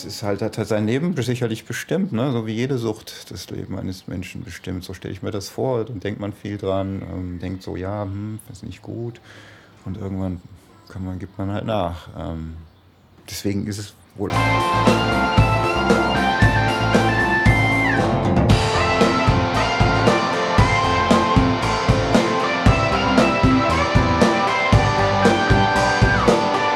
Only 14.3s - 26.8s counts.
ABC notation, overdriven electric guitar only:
X:1
M:4/4
L:1/8
Q:1/4=116
K:F
V:1 name="Overdriven electric guitar" clef=bass
[A,,F,A,CF]6- [A,,F,A,CF] [A,,F,A,CF]- | [A,,F,A,CF]6- [A,,F,A,CF] z | [K:Flyd] [F,,C,F,A,CF] [F,,C,F,A,CF] [F,,C,F,A,CF] [F,,C,F,A,CF] [F,,C,F,A,CF] [F,,C,F,A,CF] [F,,C,F,A,CF] [F,,C,F,A,CF] | [F,,C,F,A,CF] [F,,C,F,A,CF] [F,,C,F,A,CF] [F,,C,F,A,CF] [F,,C,F,A,CF] [F,,C,F,A,CF] [F,,C,F,A,CF] [F,,C,F,A,CF] |
[C,E,G,CE] [C,E,G,CE] [C,E,G,CE] [C,E,G,CE] [C,E,G,CE] [C,E,G,CE] [C,E,G,CE] [C,E,G,CE] | [G,,D,G,B,DG] [G,,D,G,B,DG] [G,,D,G,B,DG] [G,,D,G,B,DG] [G,,D,G,B,DG] [G,,D,G,B,DG] [G,,D,G,B,DG] [G,,D,G,B,DG] |]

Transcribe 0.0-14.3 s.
ist halt, hat halt sein Leben sicherlich bestimmt, ne? so wie jede Sucht das Leben eines Menschen bestimmt. So stelle ich mir das vor. Dann denkt man viel dran, ähm, denkt so, ja, hm, ist nicht gut. Und irgendwann man, gibt man halt nach. Ähm, deswegen ist es wohl